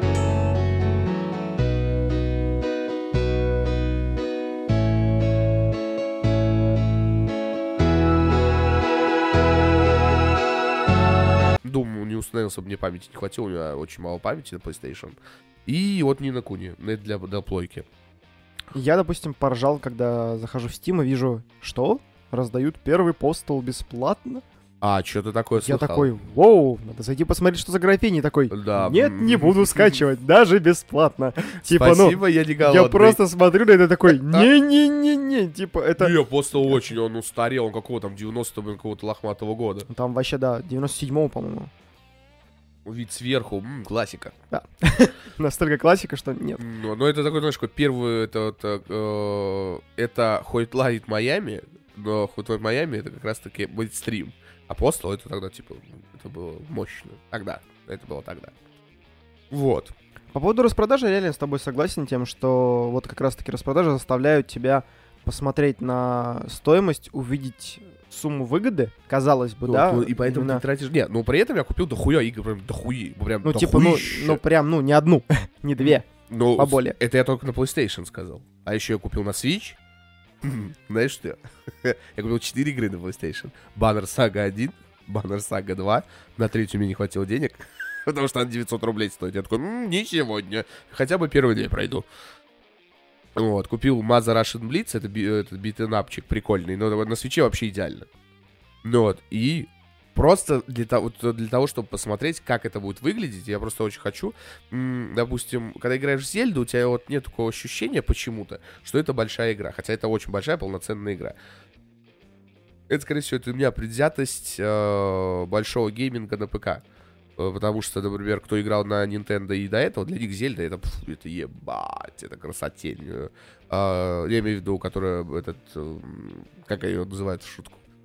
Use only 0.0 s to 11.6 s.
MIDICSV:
0, 0, Header, 1, 5, 480
1, 0, Start_track
1, 0, Key_signature, 4, "major"
1, 0, Tempo, 516796
1, 21, Time_signature, 3, 2, 24, 8
1, 10742, End_track
2, 0, Start_track
2, 0, Title_t, "String section"
2, 0, Program_c, 0, 48
2, 7232, Note_on_c, 0, 80, 80
2, 7232, Note_on_c, 0, 88, 97
2, 7235, Note_on_c, 0, 78, 75
2, 7236, Note_on_c, 0, 71, 93
2, 10072, Note_off_c, 0, 80, 0
2, 10074, Note_off_c, 0, 71, 0
2, 10112, Note_on_c, 0, 73, 92
2, 10113, Note_on_c, 0, 81, 89
2, 10742, Note_off_c, 0, 73, 0
2, 10742, Note_off_c, 0, 78, 0
2, 10742, Note_off_c, 0, 81, 0
2, 10742, Note_off_c, 0, 88, 0
2, 10742, End_track
3, 0, Start_track
3, 0, Title_t, "Steel-string acoustic guitar"
3, 0, Program_c, 1, 25
3, 15, Note_on_c, 1, 42, 77
3, 15, Note_on_c, 1, 54, 68
3, 23, Note_on_c, 1, 52, 74
3, 24, Note_on_c, 1, 57, 72
3, 27, Note_on_c, 1, 61, 75
3, 29, Note_on_c, 1, 66, 80
3, 487, Note_off_c, 1, 52, 0
3, 493, Note_off_c, 1, 57, 0
3, 498, Note_off_c, 1, 61, 0
3, 498, Note_on_c, 1, 52, 56
3, 501, Note_off_c, 1, 42, 0
3, 504, Note_on_c, 1, 57, 59
3, 510, Note_off_c, 1, 66, 0
3, 510, Note_on_c, 1, 61, 59
3, 514, Note_on_c, 1, 66, 60
3, 526, Note_off_c, 1, 54, 0
3, 730, Note_off_c, 1, 66, 0
3, 737, Note_off_c, 1, 61, 0
3, 741, Note_on_c, 1, 66, 40
3, 742, Note_off_c, 1, 52, 0
3, 745, Note_off_c, 1, 57, 0
3, 748, Note_on_c, 1, 61, 42
3, 756, Note_on_c, 1, 57, 43
3, 760, Note_on_c, 1, 52, 35
3, 974, Note_off_c, 1, 52, 0
3, 982, Note_off_c, 1, 57, 0
3, 984, Note_off_c, 1, 66, 0
3, 985, Note_on_c, 1, 52, 55
3, 988, Note_off_c, 1, 61, 0
3, 993, Note_on_c, 1, 57, 64
3, 997, Note_on_c, 1, 61, 59
3, 1007, Note_on_c, 1, 66, 60
3, 1217, Note_off_c, 1, 66, 0
3, 1224, Note_off_c, 1, 61, 0
3, 1227, Note_off_c, 1, 52, 0
3, 1228, Note_on_c, 1, 66, 40
3, 1231, Note_off_c, 1, 57, 0
3, 1236, Note_on_c, 1, 61, 42
3, 1240, Note_on_c, 1, 57, 37
3, 1246, Note_on_c, 1, 52, 32
3, 1461, Note_off_c, 1, 66, 0
3, 1463, Note_off_c, 1, 52, 0
3, 1464, Note_on_c, 1, 47, 60
3, 1466, Note_on_c, 1, 59, 70
3, 1468, Note_off_c, 1, 57, 0
3, 1469, Note_off_c, 1, 61, 0
3, 1471, Note_on_c, 1, 63, 78
3, 1473, Note_on_c, 1, 66, 77
3, 1476, Note_on_c, 1, 71, 72
3, 1933, Note_off_c, 1, 59, 0
3, 1939, Note_off_c, 1, 63, 0
3, 1945, Note_on_c, 1, 59, 54
3, 1946, Note_off_c, 1, 66, 0
3, 1948, Note_off_c, 1, 47, 0
3, 1950, Note_on_c, 1, 63, 63
3, 1954, Note_off_c, 1, 71, 0
3, 1957, Note_on_c, 1, 66, 55
3, 1964, Note_on_c, 1, 71, 66
3, 2417, Note_off_c, 1, 59, 0
3, 2426, Note_off_c, 1, 63, 0
3, 2428, Note_off_c, 1, 66, 0
3, 2428, Note_on_c, 1, 59, 62
3, 2437, Note_on_c, 1, 63, 63
3, 2439, Note_off_c, 1, 71, 0
3, 2439, Note_on_c, 1, 66, 62
3, 2448, Note_on_c, 1, 71, 68
3, 2664, Note_off_c, 1, 71, 0
3, 2671, Note_off_c, 1, 59, 0
3, 2674, Note_off_c, 1, 66, 0
3, 2675, Note_off_c, 1, 63, 0
3, 2675, Note_on_c, 1, 71, 44
3, 2685, Note_on_c, 1, 66, 41
3, 2693, Note_on_c, 1, 63, 37
3, 2906, Note_off_c, 1, 63, 0
3, 2912, Note_on_c, 1, 47, 73
3, 2913, Note_off_c, 1, 66, 0
3, 2915, Note_off_c, 1, 71, 0
3, 2917, Note_on_c, 1, 59, 79
3, 2917, Note_on_c, 1, 63, 80
3, 2924, Note_on_c, 1, 66, 82
3, 2926, Note_on_c, 1, 71, 88
3, 3377, Note_off_c, 1, 59, 0
3, 3384, Note_off_c, 1, 63, 0
3, 3389, Note_off_c, 1, 66, 0
3, 3389, Note_on_c, 1, 59, 55
3, 3393, Note_off_c, 1, 71, 0
3, 3394, Note_off_c, 1, 47, 0
3, 3396, Note_on_c, 1, 63, 54
3, 3400, Note_on_c, 1, 66, 55
3, 3405, Note_on_c, 1, 71, 63
3, 3861, Note_off_c, 1, 59, 0
3, 3868, Note_off_c, 1, 63, 0
3, 3871, Note_off_c, 1, 66, 0
3, 3872, Note_on_c, 1, 59, 62
3, 3878, Note_off_c, 1, 71, 0
3, 3879, Note_on_c, 1, 63, 57
3, 3882, Note_on_c, 1, 66, 67
3, 3889, Note_on_c, 1, 71, 71
3, 4348, Note_off_c, 1, 59, 0
3, 4352, Note_on_c, 1, 57, 71
3, 4353, Note_off_c, 1, 63, 0
3, 4356, Note_on_c, 1, 64, 77
3, 4358, Note_off_c, 1, 66, 0
3, 4358, Note_off_c, 1, 71, 0
3, 4362, Note_on_c, 1, 61, 83
3, 4362, Note_on_c, 1, 73, 82
3, 4817, Note_off_c, 1, 57, 0
3, 4828, Note_off_c, 1, 61, 0
3, 4828, Note_on_c, 1, 57, 60
3, 4830, Note_off_c, 1, 64, 0
3, 4834, Note_on_c, 1, 64, 57
3, 4837, Note_off_c, 1, 73, 0
3, 4839, Note_on_c, 1, 61, 61
3, 4848, Note_on_c, 1, 73, 64
3, 5302, Note_off_c, 1, 57, 0
3, 5311, Note_off_c, 1, 61, 0
3, 5314, Note_on_c, 1, 57, 63
3, 5317, Note_off_c, 1, 64, 0
3, 5321, Note_off_c, 1, 73, 0
3, 5321, Note_on_c, 1, 64, 60
3, 5322, Note_on_c, 1, 61, 66
3, 5332, Note_on_c, 1, 73, 66
3, 5540, Note_off_c, 1, 73, 0
3, 5547, Note_off_c, 1, 61, 0
3, 5551, Note_on_c, 1, 73, 53
3, 5556, Note_off_c, 1, 57, 0
3, 5556, Note_off_c, 1, 64, 0
3, 5558, Note_on_c, 1, 61, 41
3, 5568, Note_on_c, 1, 64, 43
3, 5783, Note_off_c, 1, 64, 0
3, 5791, Note_off_c, 1, 61, 0
3, 5791, Note_on_c, 1, 57, 71
3, 5795, Note_off_c, 1, 73, 0
3, 5795, Note_on_c, 1, 64, 83
3, 5802, Note_on_c, 1, 61, 96
3, 5806, Note_on_c, 1, 73, 92
3, 6258, Note_off_c, 1, 57, 0
3, 6269, Note_off_c, 1, 64, 0
3, 6269, Note_on_c, 1, 57, 58
3, 6270, Note_off_c, 1, 61, 0
3, 6276, Note_off_c, 1, 73, 0
3, 6280, Note_on_c, 1, 64, 65
3, 6282, Note_on_c, 1, 61, 66
3, 6287, Note_on_c, 1, 73, 69
3, 6743, Note_off_c, 1, 57, 0
3, 6748, Note_off_c, 1, 64, 0
3, 6754, Note_on_c, 1, 57, 64
3, 6755, Note_off_c, 1, 61, 0
3, 6760, Note_on_c, 1, 64, 59
3, 6762, Note_off_c, 1, 73, 0
3, 6766, Note_on_c, 1, 61, 77
3, 6772, Note_on_c, 1, 73, 69
3, 6984, Note_off_c, 1, 73, 0
3, 6995, Note_off_c, 1, 57, 0
3, 6995, Note_off_c, 1, 61, 0
3, 6995, Note_on_c, 1, 73, 50
3, 6998, Note_off_c, 1, 64, 0
3, 7006, Note_on_c, 1, 61, 41
3, 7017, Note_on_c, 1, 64, 39
3, 7230, Note_off_c, 1, 64, 0
3, 7235, Note_off_c, 1, 73, 0
3, 7236, Note_on_c, 1, 52, 85
3, 7237, Note_on_c, 1, 59, 88
3, 7241, Note_off_c, 1, 61, 0
3, 7241, Note_on_c, 1, 64, 98
3, 7245, Note_on_c, 1, 68, 91
3, 7249, Note_on_c, 1, 66, 85
3, 7695, Note_off_c, 1, 59, 0
3, 7707, Note_on_c, 1, 59, 71
3, 7708, Note_off_c, 1, 64, 0
3, 7710, Note_off_c, 1, 68, 0
3, 7712, Note_on_c, 1, 64, 67
3, 7721, Note_on_c, 1, 68, 76
3, 7723, Note_off_c, 1, 66, 0
3, 7727, Note_on_c, 1, 66, 88
3, 7755, Note_off_c, 1, 52, 0
3, 8175, Note_off_c, 1, 59, 0
3, 8187, Note_off_c, 1, 64, 0
3, 8187, Note_on_c, 1, 59, 74
3, 8188, Note_off_c, 1, 68, 0
3, 8190, Note_on_c, 1, 64, 80
3, 8199, Note_on_c, 1, 68, 68
3, 8204, Note_off_c, 1, 66, 0
3, 8207, Note_on_c, 1, 66, 76
3, 8406, Note_off_c, 1, 66, 0
3, 8415, Note_off_c, 1, 68, 0
3, 8418, Note_on_c, 1, 66, 54
3, 8426, Note_off_c, 1, 64, 0
3, 8427, Note_on_c, 1, 68, 53
3, 8429, Note_off_c, 1, 59, 0
3, 8437, Note_on_c, 1, 64, 46
3, 8660, Note_off_c, 1, 64, 0
3, 8661, Note_off_c, 1, 68, 0
3, 8664, Note_off_c, 1, 66, 0
3, 8667, Note_on_c, 1, 52, 83
3, 8668, Note_on_c, 1, 59, 87
3, 8671, Note_on_c, 1, 64, 106
3, 8672, Note_on_c, 1, 68, 82
3, 8680, Note_on_c, 1, 66, 106
3, 9131, Note_off_c, 1, 59, 0
3, 9143, Note_on_c, 1, 59, 77
3, 9146, Note_off_c, 1, 68, 0
3, 9147, Note_off_c, 1, 64, 0
3, 9150, Note_on_c, 1, 64, 68
3, 9158, Note_off_c, 1, 66, 0
3, 9158, Note_on_c, 1, 68, 75
3, 9161, Note_on_c, 1, 66, 81
3, 9189, Note_off_c, 1, 52, 0
3, 9371, Note_off_c, 1, 66, 0
3, 9380, Note_off_c, 1, 68, 0
3, 9382, Note_on_c, 1, 66, 56
3, 9384, Note_off_c, 1, 59, 0
3, 9388, Note_off_c, 1, 64, 0
3, 9391, Note_on_c, 1, 68, 53
3, 9400, Note_on_c, 1, 64, 45
3, 9609, Note_off_c, 1, 64, 0
3, 9615, Note_on_c, 1, 59, 73
3, 9616, Note_off_c, 1, 68, 0
3, 9620, Note_on_c, 1, 64, 65
3, 9623, Note_off_c, 1, 66, 0
3, 9627, Note_on_c, 1, 68, 73
3, 9635, Note_on_c, 1, 66, 84
3, 10096, Note_on_c, 1, 42, 92
3, 10097, Note_off_c, 1, 59, 0
3, 10099, Note_on_c, 1, 54, 96
3, 10101, Note_on_c, 1, 52, 110
3, 10104, Note_off_c, 1, 64, 0
3, 10104, Note_off_c, 1, 68, 0
3, 10105, Note_off_c, 1, 66, 0
3, 10108, Note_on_c, 1, 57, 102
3, 10108, Note_on_c, 1, 66, 104
3, 10110, Note_on_c, 1, 61, 88
3, 10564, Note_off_c, 1, 52, 0
3, 10572, Note_off_c, 1, 57, 0
3, 10575, Note_on_c, 1, 52, 75
3, 10577, Note_off_c, 1, 42, 0
3, 10580, Note_off_c, 1, 61, 0
3, 10583, Note_on_c, 1, 57, 74
3, 10591, Note_on_c, 1, 61, 80
3, 10592, Note_off_c, 1, 66, 0
3, 10596, Note_on_c, 1, 66, 89
3, 10603, Note_off_c, 1, 54, 0
3, 10742, Note_off_c, 1, 52, 0
3, 10742, Note_off_c, 1, 57, 0
3, 10742, Note_off_c, 1, 61, 0
3, 10742, Note_off_c, 1, 66, 0
3, 10742, End_track
4, 0, Start_track
4, 0, Title_t, "Steel-string acoustic guitar"
4, 0, Program_c, 2, 25
4, 0, Note_on_c, 2, 54, 51
4, 0, Note_on_c, 2, 57, 59
4, 136, Note_on_c, 2, 69, 56
4, 254, Note_off_c, 2, 57, 0
4, 265, Note_on_c, 2, 57, 53
4, 501, Note_off_c, 2, 69, 0
4, 741, Note_off_c, 2, 57, 0
4, 981, Note_off_c, 2, 54, 0
4, 985, Note_on_c, 2, 54, 58
4, 1439, Note_off_c, 2, 54, 0
4, 10742, End_track
5, 0, Start_track
5, 0, Title_t, "Fingered electric bass"
5, 0, Program_c, 3, 33
5, 20, Note_on_c, 3, 30, 79
5, 949, Note_off_c, 3, 30, 0
5, 1473, Note_on_c, 3, 35, 77
5, 2397, Note_off_c, 3, 35, 0
5, 2914, Note_on_c, 3, 35, 79
5, 3839, Note_off_c, 3, 35, 0
5, 4359, Note_on_c, 3, 33, 87
5, 5282, Note_off_c, 3, 33, 0
5, 5794, Note_on_c, 3, 33, 82
5, 6718, Note_off_c, 3, 33, 0
5, 7238, Note_on_c, 3, 28, 85
5, 8157, Note_off_c, 3, 28, 0
5, 8673, Note_on_c, 3, 28, 91
5, 9589, Note_off_c, 3, 28, 0
5, 10102, Note_on_c, 3, 30, 103
5, 10742, Note_off_c, 3, 30, 0
5, 10742, End_track
0, 0, End_of_file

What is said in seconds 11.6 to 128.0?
Doom не установил, чтобы мне памяти не хватило. У меня очень мало памяти на PlayStation. И вот Нина Куни. Это для, для плойки. Я, допустим, поржал, когда захожу в Steam и вижу, что раздают первый постол бесплатно. А, что-то такое Я слыхал. такой, воу, надо зайти посмотреть, что за графини. Такой, Да. нет, не буду скачивать, даже бесплатно. Типа, ну, Спасибо, я не голодный. я просто смотрю на это такой, не-не-не-не, типа, это... Не, просто очень он устарел, он какого там 90-го, блин, какого-то лохматого года. Там вообще, да, 97-го, по-моему. Вид сверху, м, классика. Настолько классика, что нет. Но, но это такой, знаешь, такой первый, это, вот, э, это Hotline Майами, но Hotline Майами это как раз-таки мейнстрим. Апостол это тогда, типа, это было мощно. Тогда. Это было тогда. Вот. По поводу распродажи, я реально с тобой согласен тем, что вот как раз-таки распродажи заставляют тебя посмотреть на стоимость, увидеть сумму выгоды, казалось бы, Ну, да. ну, и поэтому именно- ты тратишь... Нет, ну при этом я купил дохуя игр, прям дохуи. Прям Ну, типа, ну, ну, прям, ну, не одну, не две. Ну, поболее. Это я только на PlayStation сказал. А еще я купил на Switch. Знаешь что? я купил 4 игры на PlayStation. Banner Saga 1, Banner Saga 2. На третью мне не хватило денег, потому что она 900 рублей стоит. Я такой, «М, не сегодня. Хотя бы первый день пройду. Вот, купил Mother Russian Blitz, это, этот битэнапчик прикольный, но на свече вообще идеально. Ну вот, и просто для того, вот для того, чтобы посмотреть, как это будет выглядеть, я просто очень хочу. Допустим, когда играешь в Зельду, у тебя вот нет такого ощущения почему-то, что это большая игра. Хотя это очень большая полноценная игра. Это, скорее всего, это у меня предвзятость э, большого гейминга на ПК. Э, Потому что, например, кто играл на Nintendo и до этого, для них Зельда это, это ебать, это красотень. Э, а, я имею в виду, которая этот, эм, как ее называют в шутку?